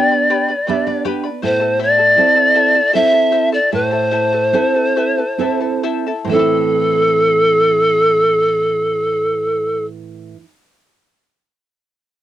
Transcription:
Already playing: B3 D4 G4 B4 D5 G5 B5
0.12 B4 D5 B5
0.30 G4 B4 D5 G5 B5
0.49 B4 D5 B5
0.67 B3 D4 G4 B4 D5 E5 G5 B5
0.87 B4 D5 B5
1.05 G4 B4 D5 G5 B5
1.24 B4 D5 B5
1.42 A2 E4 A4 C5 E5 A5
1.60 E4 A4 A5
1.79 E4 A4 C5 D5 E5 A5
1.98 E4 A4 A5
2.16 C4 E4 A4 E5 A5
2.35 E4 A4 A5
2.55 E4 A4 C5 E5 A5
2.75 E4 A4 A5
2.93 C4 E4 A4 C5 E5 A5
3.12 E4 A4 A5
3.32 E4 A4 C5 E5 A5
3.52 E4 A4 D5 A5
3.71 A2 E4 A4 C5 E5 A5
3.91 E4 A4 A5
4.11 E4 A4 C5 E5 A5
4.33 E4 A4 A5
4.53 C4 E4 A4 C5 E5 A5
4.75 E4 A4 A5
4.96 E4 A4 C5 E5 A5
5.18 E4 A4 A5
5.38 C4 E4 A4 E5 A5
5.61 E4 A4 A5
5.83 E4 A4 C5 E5 A5
6.06 E4 A4 A5
6.24 A2 E3 C5
6.29 A3 C4 E4 A4 E5
6.35 E4 A4
6.39 A5

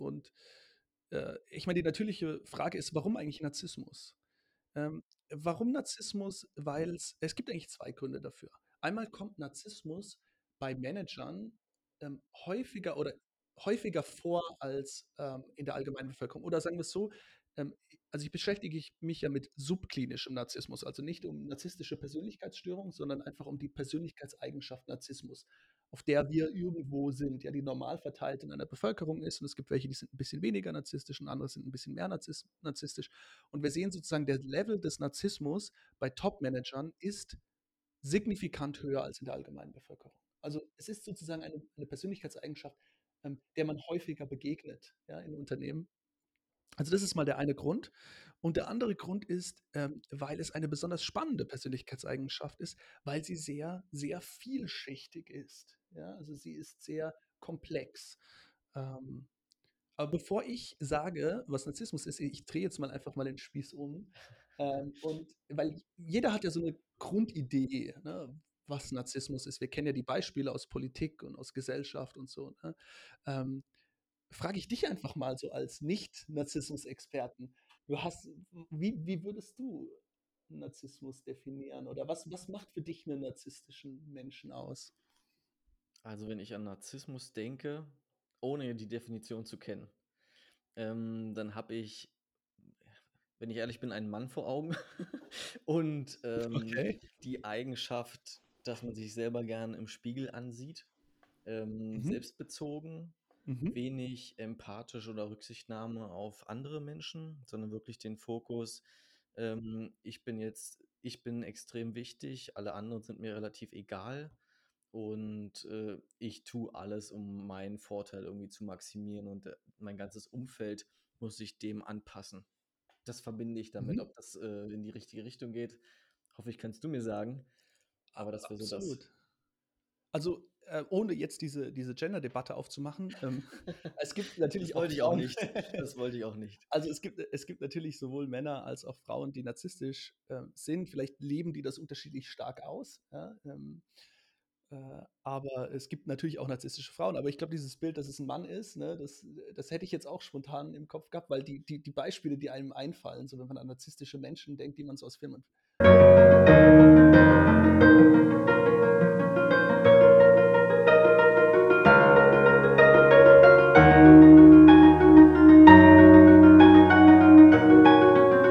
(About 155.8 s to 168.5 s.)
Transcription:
Already playing: A#3 C#4 A#4
155.84 F#2 C#5
155.99 C#3
156.17 A#3
156.31 C#4
156.46 D#2 D#5
156.63 A#2
156.79 A#3
156.96 C4
157.13 F2 C5
157.30 C3
157.47 A3
157.64 D#4
157.81 A#2 C5
157.98 F3
158.14 A#3
158.30 C#4
158.47 F4 A#4
158.66 C#4
158.82 A#3
159.01 F3
159.19 C#4
159.36 F4
159.50 C#4 C5
159.69 A#3
159.84 A#2 C#5
160.01 F4
160.20 A#4
160.37 F4
160.54 A#4
160.70 G#4
160.87 A#4 D#5
161.04 F4
161.18 A#4
161.37 F4
161.53 F#4
161.70 F4
161.85 C#2 F5
162.00 F4
162.16 A#4
162.32 F4
162.46 A#4
162.63 G#4
162.78 A#4 D#5
162.94 F4
163.10 A#4 C#5
163.26 F4
163.43 F#4 F5
163.58 F4
163.75 D#2 F#5
163.90 D#4
164.05 F#4
164.22 D#4
164.37 F#4
164.52 F4
164.67 F#4 G#5
164.82 D#4
165.00 F#4
165.17 D#4
165.35 F4
165.49 D#4
165.67 F#2 A#5
165.80 D#4
165.98 F#4
166.14 D#4
166.27 F#4
166.43 F4
166.59 F#4 G#5
166.74 D#4
166.89 F#4 F#5
167.08 D#4
167.21 F4
167.37 D#4
167.52 A#2 F#5
167.70 F#4
167.85 C#4 G#5
168.01 F#4
168.15 C#4
168.31 C4
168.44 F#4

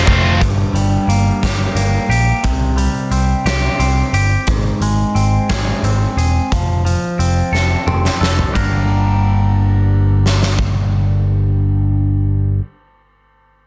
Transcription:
Already playing: F3 A3 C4 F4
0.05 F1 A3 C4 F4, kick
0.40 G1 G2, kick, closed hi-hat
0.73 G1 G3, closed hi-hat
1.07 G1 A#3, closed hi-hat
1.43 G1 G4, kick, snare, closed hi-hat
1.75 G1 A#3, closed hi-hat
2.09 A#1 G4, closed hi-hat
2.43 C2 C3, kick, closed hi-hat
2.77 G3, closed hi-hat
3.11 C2 C4, closed hi-hat
3.45 C2 G4, snare, closed hi-hat
3.79 C2 C4, closed hi-hat
4.13 G1 G4, closed hi-hat
4.47 G#1 G#2, kick, closed hi-hat
4.81 G#1 G#3, closed hi-hat
5.15 G#1 C4, closed hi-hat
5.49 G#1 G#4, kick, snare, closed hi-hat
5.83 G#1 C4, closed hi-hat
6.17 E1 G#4, closed hi-hat
6.52 F1 F3, kick, closed hi-hat
6.85 F3, closed hi-hat
7.19 F1 C4, closed hi-hat
7.52 F1 A4, snare
7.87 F1 C4, mid tom
8.05 snare
8.21 F1 A4, snare
8.39 floor tom
8.52 G1 G2 D3 G3 A#3 D4, kick, ride
8.56 A#4
10.26 snare
10.43 snare
10.59 kick

